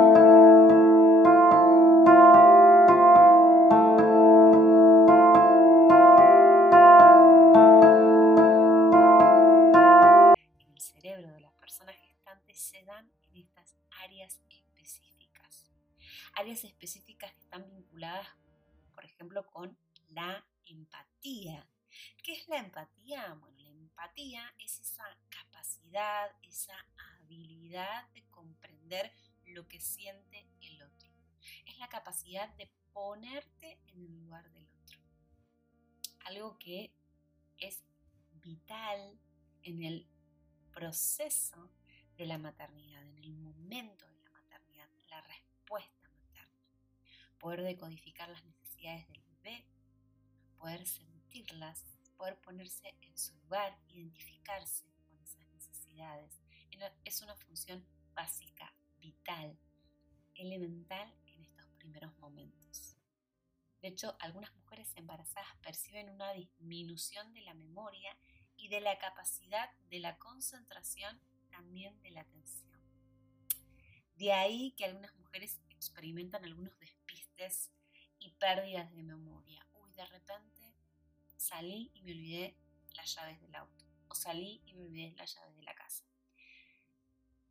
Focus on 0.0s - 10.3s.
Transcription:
hammered dulcimer
Already playing: A3 E4 G4
0.15 E4
0.69 E4
1.25 F4
1.51 E4
2.06 F4
2.34 G4
2.88 F4
3.15 E4
3.71 A3
3.98 E4
4.53 E4
5.08 F4
5.35 E4
5.90 F4
6.17 G4
6.72 F4
6.99 E4
7.54 A3
7.82 E4
8.37 E4
8.92 F4
9.20 E4
9.74 F4
10.02 G4

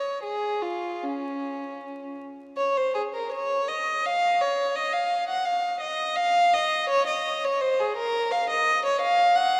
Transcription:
violin
Already playing: C#5
0.23 G#4
0.63 F4
1.03 C#4
2.57 C#5
2.77 C5
2.95 G#4
3.14 A#4
3.32 C#5
3.68 D#5
4.06 F5
4.41 C#5
4.76 D#5
4.93 F5
5.28 F#5
5.45 F5
5.81 D#5
6.16 F5
6.53 D#5
6.89 C#5
7.07 D#5
7.45 C#5
7.61 C5
7.80 G#4
7.97 A#4
8.31 F5
8.50 D#5
8.86 C#5
9.01 F5
9.36 F#5

